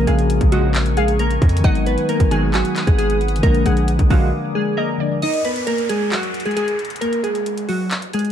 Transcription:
Already playing: tine electric piano C#3 F3 G#3 A#3 C#4, ambient pad A#4 G#5 C#6
0.07 808-style bass A#1, synth keys G#3 G#4, synth pluck F5, closed hi-hat
0.19 closed hi-hat
0.30 closed hi-hat
0.41 808-style bass A#1, kick, closed hi-hat
0.52 analog polysynth C#3 F3 G#3, synth keys F#3 F#4, synth pluck D#5, closed hi-hat
0.74 clap, closed hi-hat
0.86 closed hi-hat
0.97 synth keys G#3 G#4, synth pluck F5, closed hi-hat
1.08 closed hi-hat
1.19 synth keys A#3 A#4, closed hi-hat
1.31 closed hi-hat
1.42 808-style bass F2, kick, closed hi-hat
1.49 closed hi-hat
1.57 tine electric piano D#3, closed hi-hat
1.62 808-style bass G#1, tine electric piano F#3 G#3, synth keys D#4 D#5, ambient pad B4 F#5 D#6, synth pluck F#5, kick, closed hi-hat
1.67 tine electric piano B3 D#4
1.75 closed hi-hat
1.86 synth keys B3 B4, closed hi-hat
1.98 closed hi-hat
2.09 synth keys A#3 A#4, closed hi-hat
2.20 808-style bass G#1, kick, closed hi-hat
2.31 analog polysynth B2 D#3 F#3, synth keys G#3 G#4, synth pluck G#5, closed hi-hat
2.54 synth keys F#3 F#4, synth pluck G#5, clap, closed hi-hat
2.65 closed hi-hat
2.76 clap, closed hi-hat
2.87 808-style bass G#1, synth keys G#3 G#4, kick, closed hi-hat
2.98 synth keys G#3 G#4, closed hi-hat
3.10 closed hi-hat
3.21 closed hi-hat
3.28 closed hi-hat
3.36 tine electric piano D3, closed hi-hat
3.41 808-style bass A#1, tine electric piano F3 G#3, synth keys A#3 A#4, ambient pad A#4 D5 G#5 D6, kick, closed hi-hat
3.46 tine electric piano A#3 D4
3.54 closed hi-hat
3.66 808-style bass A#1, synth keys G#3 G#4, synth pluck F#5, closed hi-hat
3.77 closed hi-hat
3.88 closed hi-hat
3.99 808-style bass A#1, kick, closed hi-hat
4.10 808-style bass A#1, analog polysynth D3 F3 G#3, synth keys F#3 F#4, synth pluck F5, kick, open hi-hat
4.55 synth keys G#3 G#4
4.77 synth keys A#3 A#4, synth pluck D#5
4.97 tine electric piano D3 F3 G#3 A#3, synth pluck D5
5.02 tine electric piano D4
5.22 synth keys D#4 D#5, closed hi-hat, downlifter
5.33 closed hi-hat
5.45 synth keys B3 B4, closed hi-hat
5.56 closed hi-hat
5.67 synth keys A#3 A#4, closed hi-hat
5.78 closed hi-hat
5.89 synth keys G#3 G#4, closed hi-hat
6.12 synth keys F#3 F#4, clap, closed hi-hat
6.23 closed hi-hat
6.34 closed hi-hat
6.40 closed hi-hat
6.45 synth keys G#3 G#4, closed hi-hat
6.51 closed hi-hat
6.56 synth keys G#3 G#4, closed hi-hat
6.68 closed hi-hat
6.79 closed hi-hat
6.85 closed hi-hat
6.90 closed hi-hat
6.96 closed hi-hat
7.01 synth keys A#3 A#4, closed hi-hat
7.13 closed hi-hat
7.24 synth keys G#3 G#4, closed hi-hat
7.35 closed hi-hat
7.46 closed hi-hat
7.57 closed hi-hat
7.69 synth keys F#3 F#4, open hi-hat
7.91 clap, closed hi-hat
8.02 closed hi-hat
8.13 synth keys G#3 G#4, closed hi-hat
8.19 closed hi-hat
8.25 closed hi-hat

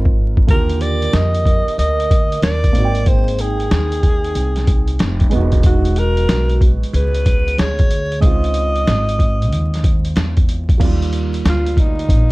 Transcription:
Already playing: upright bass G#1, grand piano C4 D#4 F4 A#4
0.05 kick
0.37 kick
0.47 upright bass D#2, grand piano D3 A#3 F4, vibraphone G4, alto saxophone A#4, kick, closed hi-hat
0.52 grand piano G4
0.69 closed hi-hat
0.81 vibraphone A#4, alto saxophone D5, closed hi-hat
1.02 closed hi-hat
1.13 upright bass F2, vibraphone A#4, alto saxophone D#5, snare, closed hi-hat
1.35 closed hi-hat
1.46 kick, closed hi-hat
1.67 muted upright bass stroke, closed hi-hat
1.78 upright bass D2, vibraphone A#4, alto saxophone D#5, closed hi-hat
2.00 closed hi-hat
2.11 kick, closed hi-hat
2.32 closed hi-hat
2.42 upright bass D#2, vibraphone A#4, alto saxophone D5, snare, closed hi-hat
2.64 kick, closed hi-hat
2.73 upright bass G#1, grand piano A#3 C4 D#4, closed hi-hat
2.78 grand piano F#4
2.85 grand piano G5
2.95 closed hi-hat
3.06 vibraphone G#4, alto saxophone C5, kick, closed hi-hat
3.28 closed hi-hat
3.39 vibraphone D#4, alto saxophone G#4, closed hi-hat
3.60 closed hi-hat
3.71 upright bass D#2, snare, closed hi-hat
3.92 closed hi-hat
4.03 kick, closed hi-hat
4.24 closed hi-hat
4.35 upright bass C2, closed hi-hat
4.56 snare, closed hi-hat
4.67 kick, closed hi-hat
4.88 closed hi-hat
4.99 upright bass F1, snare, closed hi-hat
5.20 kick, closed hi-hat
5.30 upright bass E1, grand piano G#3 B3 D#4, closed hi-hat
5.35 grand piano F#4
5.52 kick, closed hi-hat
5.63 vibraphone D#4, alto saxophone F#4, kick, closed hi-hat
5.85 closed hi-hat
5.96 vibraphone F#4, alto saxophone A#4, closed hi-hat
6.17 closed hi-hat
6.29 upright bass B1, snare, closed hi-hat
6.50 closed hi-hat
6.61 kick, closed hi-hat
6.83 muted upright bass stroke, closed hi-hat
6.93 upright bass C#2, vibraphone G#4, alto saxophone B4, closed hi-hat
7.14 closed hi-hat
7.26 kick, closed hi-hat
7.48 closed hi-hat
7.58 upright bass D2, vibraphone G#4, alto saxophone C#5, snare, closed hi-hat
7.79 kick, closed hi-hat
7.91 closed hi-hat
8.12 closed hi-hat
8.20 upright bass C#2, grand piano G#3 C4 D#4, vibraphone C5, alto saxophone D#5, kick, closed hi-hat
8.25 grand piano F4
8.44 closed hi-hat
8.54 closed hi-hat
8.76 closed hi-hat
8.87 upright bass G#1, snare, closed hi-hat
9.09 closed hi-hat
9.19 kick, closed hi-hat
9.42 closed hi-hat
9.52 upright bass D#2, closed hi-hat
9.74 snare, closed hi-hat
9.84 kick, closed hi-hat
10.05 closed hi-hat
10.16 upright bass E2, snare, closed hi-hat
10.37 kick, closed hi-hat
10.49 closed hi-hat
10.69 kick, closed hi-hat
10.78 upright bass D#2, grand piano F#3 A#3 D5, kick, closed hi-hat, crash
10.83 grand piano G3 F4
11.02 closed hi-hat
11.13 closed hi-hat
11.34 closed hi-hat
11.45 upright bass D2, snare, closed hi-hat
11.49 alto saxophone F4
11.66 closed hi-hat
11.77 alto saxophone D#4, kick, closed hi-hat
11.99 closed hi-hat
12.09 upright bass A#1, kick, closed hi-hat

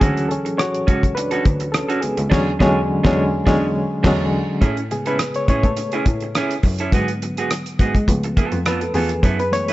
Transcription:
0.00 cello D2, reed electric piano E3 F#3 C#4 G#4, clean electric guitar C#4 F#4 A4, kick, closed hi-hat
0.17 closed hi-hat
0.29 reed electric piano C#4 A4, closed hi-hat
0.45 muted clean electric guitar stroke, closed hi-hat
0.58 reed electric piano F#4 C#5, muted clean electric guitar stroke, cross-stick, closed hi-hat
0.74 closed hi-hat
0.87 cello C#2, clean electric guitar C#4 F#4 A4, kick, closed hi-hat
1.03 muted clean electric guitar stroke, kick, closed hi-hat
1.15 reed electric piano D4 B4, muted clean electric guitar stroke, closed hi-hat
1.31 clean electric guitar C#4 F#4 A4, closed hi-hat
1.45 cello D2, muted clean electric guitar stroke, kick, closed hi-hat
1.60 muted clean electric guitar stroke, closed hi-hat
1.72 reed electric piano A4, muted clean electric guitar stroke, cross-stick, closed hi-hat
1.76 reed electric piano C#4
1.89 clean electric guitar C#4 F#4 A4, closed hi-hat
2.01 cello C#2, reed electric piano B3 G#4, muted clean electric guitar stroke, closed hi-hat
2.17 cello C#2, muted clean electric guitar stroke, closed hi-hat
2.30 cello E2, reed electric piano D3 F#3 G#3 C#4, clean electric guitar D4 G#4 C#5, kick, snare, crash
2.59 cello E2, reed electric piano D3 F#3 G#3 C#4, clean electric guitar D4 G#4 C#5, kick, snare
3.03 cello E2, reed electric piano D3 F#3 G#3 C#4, clean electric guitar D4 G#4 C#5, kick, snare
3.46 cello E2, reed electric piano D3 F#3 G#3 C#4, clean electric guitar D4 G#4 C#5, kick, snare
4.03 cello E2, reed electric piano D3 F#3 G#3 C#4, clean electric guitar D4 G#4 C#5, kick, snare, crash
4.61 cello A2, clean electric guitar C#4 E4 G#4, kick, closed hi-hat
4.77 muted clean electric guitar stroke, closed hi-hat
4.91 reed electric piano C#3 G#3 B3 G#4, muted clean electric guitar stroke, closed hi-hat
5.06 cello A2, clean electric guitar C#4 E4 A4, reed electric piano B4, closed hi-hat
5.19 muted clean electric guitar stroke, cross-stick, closed hi-hat
5.34 reed electric piano C#5, closed hi-hat
5.48 cello A2, clean electric guitar C#4 E4 G#4, reed electric piano C#5, kick, closed hi-hat
5.63 cello A3, reed electric piano A4, muted clean electric guitar stroke, kick, closed hi-hat
5.77 muted clean electric guitar stroke, closed hi-hat
5.92 clean electric guitar C#4 E4 G#4, reed electric piano E4, closed hi-hat
6.06 cello A2, muted clean electric guitar stroke, kick, closed hi-hat
6.20 muted clean electric guitar stroke, closed hi-hat
6.35 clean electric guitar C#4 E4 G#4, cross-stick, closed hi-hat
6.51 closed hi-hat
6.63 cello F#2, muted clean electric guitar stroke, kick, open hi-hat
6.78 clean electric guitar C#4 E4 A4, closed hi-hat
6.92 cello G#2, reed electric piano D3 F#3 B3, clean electric guitar B3 F#4 G#4, kick, closed hi-hat
7.08 muted clean electric guitar stroke, closed hi-hat
7.22 muted clean electric guitar stroke, closed hi-hat
7.37 cello G#2, clean electric guitar B3 F#4 G#4, closed hi-hat
7.50 muted clean electric guitar stroke, cross-stick, closed hi-hat
7.66 closed hi-hat
7.79 cello G#2, clean electric guitar B3 F#4 G#4, kick, closed hi-hat
7.95 cello G#3, muted clean electric guitar stroke, kick, closed hi-hat
8.08 cello C#2, reed electric piano F3 A3 B3, kick, closed hi-hat
8.23 muted clean electric guitar stroke, closed hi-hat
8.37 clean electric guitar B3 F4 A4, kick, closed hi-hat
8.52 cello F2, muted clean electric guitar stroke, closed hi-hat
8.66 clean electric guitar B3 F4 A4, reed electric piano B4, cross-stick, closed hi-hat
8.81 reed electric piano A4, muted clean electric guitar stroke, closed hi-hat
8.94 cello E2, clean electric guitar B3 F4 A4, reed electric piano G#4, open hi-hat
9.09 muted clean electric guitar stroke, closed hi-hat
9.23 cello F#2, clean electric guitar B3 E4 A4, kick, closed hi-hat
9.39 reed electric piano B4, muted clean electric guitar stroke, closed hi-hat
9.51 reed electric piano E3 G#3 A3 B3 C#5, muted clean electric guitar stroke, closed hi-hat
9.67 cello F#2, clean electric guitar E4 B4, closed hi-hat

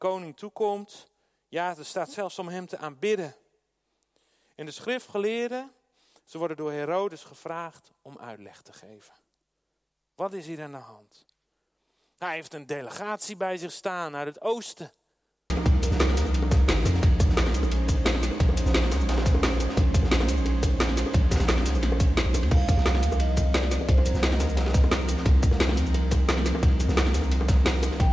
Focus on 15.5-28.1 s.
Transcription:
Already playing: analog synth pad F3 D4 D#4 A#4
15.57 high bongo
15.66 808-style bass C2, kick, closed hi-hat, ride
15.83 closed hi-hat, ride, high bongo, cabasa
15.92 808-style bass C2, snare, cabasa
15.99 snare, closed hi-hat, ride, high bongo
16.09 snare
16.17 808-style bass D#2, snare, closed hi-hat, ride, cabasa
16.25 808-style bass C2, high bongo, cabasa
16.34 closed hi-hat, ride
16.42 high bongo
16.51 kick, snare, closed hi-hat, ride, cabasa
16.68 808-style bass G1, snare, closed hi-hat, ride, high bongo, cabasa
16.78 808-style bass A#1, snare
16.86 808-style bass F2, closed hi-hat, ride, high bongo, cabasa
16.94 snare
17.03 808-style bass A#1, analog synth pad G#3 C#4 C5, kick, closed hi-hat, ride, high bongo
17.20 kick, closed hi-hat, ride, high bongo, cabasa
17.29 808-style bass A#1, snare
17.37 snare, closed hi-hat, ride
17.46 snare, high bongo
17.54 808-style bass C#2, closed hi-hat, ride, cabasa
17.63 808-style bass A#1, high bongo, cabasa
17.71 closed hi-hat, ride
17.88 kick, closed hi-hat, ride, high bongo, cabasa
18.05 snare, closed hi-hat, ride, high bongo, cabasa
18.15 snare
18.23 snare, closed hi-hat, ride, cabasa
18.31 high bongo
18.40 808-style bass A#1, kick, closed hi-hat, ride
18.49 high bongo
18.57 closed hi-hat, ride, cabasa
18.66 808-style bass A#1, snare, cabasa
18.74 snare, closed hi-hat, ride, high bongo
18.83 snare
18.91 808-style bass C#2, snare, closed hi-hat, ride, high bongo, cabasa
19.01 808-style bass A#1, cabasa
19.09 snare, closed hi-hat, ride
19.17 snare, ride, high bongo
19.26 kick, snare, closed hi-hat, ride, cabasa
19.35 high bongo
19.43 snare, closed hi-hat, ride, cabasa
19.52 snare
19.60 closed hi-hat, ride, high bongo, cabasa
19.69 snare
19.77 808-style bass A#1, kick, closed hi-hat, ride, high bongo
19.94 kick, closed hi-hat, ride, cabasa
20.03 808-style bass A#1, snare, high bongo
20.11 snare, closed hi-hat, ride
20.20 snare, high bongo
20.29 808-style bass C#2, closed hi-hat, ride, cabasa
20.38 808-style bass A#1, cabasa
20.45 closed hi-hat, ride, high bongo
20.63 kick, closed hi-hat, ride, high bongo, cabasa
20.80 snare, closed hi-hat, ride, cabasa
20.89 snare, high bongo
20.97 snare, closed hi-hat, ride, cabasa
21.06 high bongo
21.13 808-style bass A#1, kick, closed hi-hat, ride
21.31 kick, snare, closed hi-hat, ride, high bongo, cabasa
21.36 snare, ride
21.40 808-style bass A#1, snare, ride, cabasa
21.48 snare, closed hi-hat, ride, high bongo
21.58 snare
21.65 808-style bass C#2, snare, closed hi-hat, ride, cabasa
21.75 808-style bass A#1, high bongo, cabasa
21.82 snare, closed hi-hat, ride
21.92 high bongo
22.00 kick, closed hi-hat, cabasa
22.17 snare, closed hi-hat, ride, high bongo, cabasa
22.26 808-style bass A#1
22.34 808-style bass A#1, closed hi-hat, ride, high bongo, cabasa
22.43 808-style bass D#2, ride
22.51 808-style bass C2, analog synth pad F3 C4 D#4 A#4, vibraphone F5, kick, closed hi-hat, ride, crash, high bongo
22.69 kick, closed hi-hat, ride, high bongo, cabasa
22.77 808-style bass C2, snare
22.86 snare, closed hi-hat, ride
22.94 snare, high bongo
23.03 808-style bass D#2, closed hi-hat, ride, cabasa
23.12 808-style bass C2, high bongo, cabasa
23.19 vibraphone D#5, closed hi-hat, ride
23.37 kick, closed hi-hat, ride, high bongo, cabasa
23.54 vibraphone D5, snare, closed hi-hat, ride, high bongo, cabasa
23.63 snare
23.71 snare, closed hi-hat, ride, cabasa
23.81 high bongo
23.88 808-style bass C2, vibraphone C5, kick, closed hi-hat, ride
23.98 high bongo
24.06 closed hi-hat, ride, cabasa
24.15 808-style bass C2, snare, cabasa
24.23 vibraphone D#5, snare, closed hi-hat, ride, high bongo
24.32 snare
24.40 808-style bass D#2, snare, closed hi-hat, ride, high bongo, cabasa
24.49 808-style bass C2, cabasa
24.57 snare, closed hi-hat, ride
24.66 snare, ride, high bongo
24.74 kick, snare, closed hi-hat, ride, cabasa
24.84 high bongo
24.91 snare, closed hi-hat, ride, cabasa
25.00 snare
25.08 closed hi-hat, ride, high bongo, cabasa
25.17 snare
25.25 808-style bass C2, kick, closed hi-hat, ride, high bongo
25.43 kick, closed hi-hat, ride, cabasa
25.51 808-style bass C2, snare, high bongo
25.60 snare, closed hi-hat, ride
25.69 snare, high bongo
25.77 808-style bass D#2, closed hi-hat, ride, cabasa
25.86 808-style bass C2, cabasa
25.94 closed hi-hat, ride, high bongo
26.11 kick, closed hi-hat, ride, high bongo, cabasa
26.29 snare, closed hi-hat, ride, cabasa
26.37 snare, high bongo
26.46 snare, closed hi-hat, ride, cabasa
26.55 high bongo
26.63 808-style bass C2, kick, closed hi-hat, ride
26.80 closed hi-hat, ride, high bongo, cabasa
26.89 808-style bass C2, snare, cabasa
26.97 snare, closed hi-hat, ride, high bongo
27.06 snare
27.14 808-style bass D#2, snare, closed hi-hat, ride, cabasa
27.22 808-style bass C2, high bongo, cabasa
27.31 closed hi-hat, ride
27.41 high bongo
27.48 kick, snare, closed hi-hat, ride, cabasa
27.65 snare, closed hi-hat, ride, high bongo, cabasa
27.74 snare
27.83 closed hi-hat, ride, high bongo, cabasa
27.91 snare
28.00 808-style bass A#1, analog synth pad G#3 C#4 C6, vibraphone G5, kick, closed hi-hat, ride, high bongo

